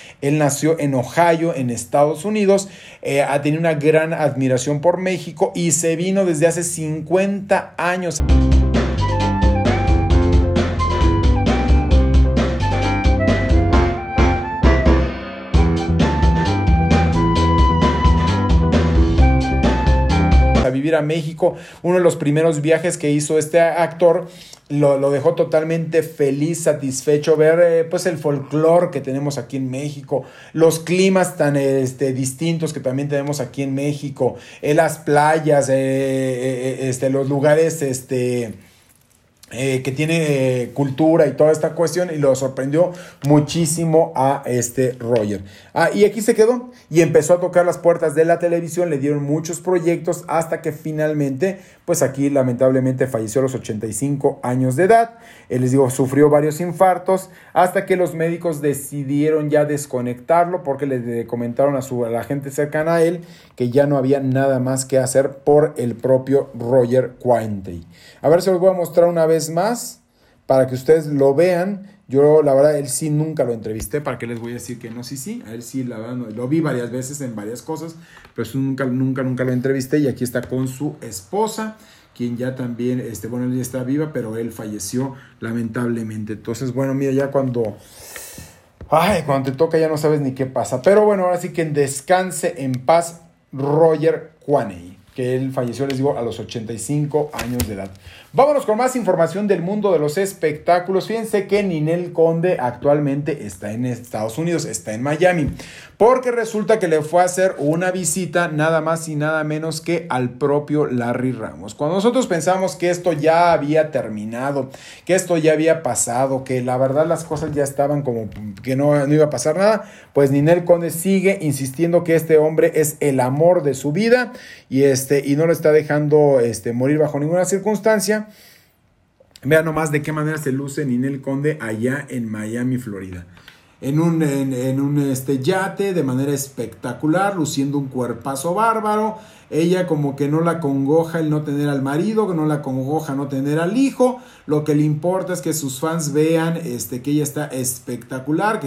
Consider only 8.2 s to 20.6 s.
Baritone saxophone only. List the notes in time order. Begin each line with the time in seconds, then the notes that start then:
8.29 C3
9.19 G2
9.87 E2
10.11 F2
11.01 E2
11.69 D2
11.92 C3
12.83 G2
13.50 E2
13.72 F2
14.18 F2
14.64 E2
14.86 E2
15.55 E2
16.46 G2
17.13 E2
17.36 E2
18.28 G2
18.95 E2
19.18 C3
20.09 G2